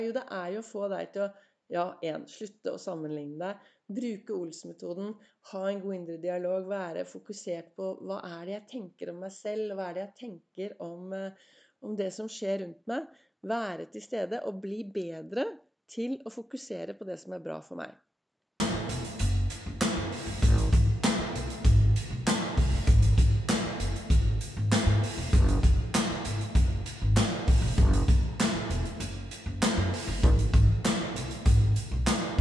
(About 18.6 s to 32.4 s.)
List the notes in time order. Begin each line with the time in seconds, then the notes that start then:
18.73 muted upright bass stroke
18.89 E1, closed hi-hat
19.05 closed hi-hat
19.19 F#1, closed hi-hat
19.50 closed hi-hat
19.66 F#1
19.81 snare, clap, closed hi-hat
19.97 F#2
20.12 open hi-hat
20.26 F#1
20.42 G#1, kick, closed hi-hat
20.58 closed hi-hat
20.73 G#1, kick, closed hi-hat
21.03 snare, clap, closed hi-hat
21.19 muted upright bass stroke
21.33 B1, closed hi-hat
21.50 closed hi-hat
21.64 G#1, kick, closed hi-hat
21.96 closed hi-hat
22.10 B1
22.27 snare, clap, closed hi-hat
22.57 C2, kick, open hi-hat
22.72 F#1
22.87 G#1, kick, closed hi-hat
23.02 closed hi-hat
23.18 G#1, kick, closed hi-hat
23.49 snare, clap, closed hi-hat
23.65 muted upright bass stroke
23.80 F#1, closed hi-hat
23.96 closed hi-hat
24.10 G#1, kick, closed hi-hat
24.41 closed hi-hat
24.57 G#1
24.72 snare, clap, closed hi-hat
24.86 G#2
25.03 open hi-hat
25.18 E1
25.33 F#1, kick, closed hi-hat
25.48 closed hi-hat
25.63 F#1, kick, closed hi-hat
25.94 snare, clap, closed hi-hat
26.11 muted upright bass stroke
26.25 G#1, closed hi-hat
26.41 closed hi-hat
26.55 F#1, kick, closed hi-hat
26.86 closed hi-hat
27.02 G#1
27.16 snare, clap, closed hi-hat
27.47 A1, kick, open hi-hat
27.62 E1
27.78 F#1, kick, closed hi-hat
27.93 closed hi-hat
28.08 F#1, kick, closed hi-hat
28.40 snare, clap, closed hi-hat
28.54 muted upright bass stroke
28.70 E1, closed hi-hat
28.85 closed hi-hat
29.00 F#1, closed hi-hat
29.31 closed hi-hat
29.46 F#1
29.62 snare, clap, closed hi-hat
29.77 F#2
29.94 open hi-hat
30.07 F#1
30.23 G#1, kick, closed hi-hat
30.39 closed hi-hat
30.53 G#1, kick, closed hi-hat
30.84 snare, clap, closed hi-hat
31.00 muted upright bass stroke
31.16 B1, closed hi-hat
31.31 closed hi-hat
31.45 G#1, kick, closed hi-hat
31.76 closed hi-hat
31.91 B1
32.07 snare, clap, closed hi-hat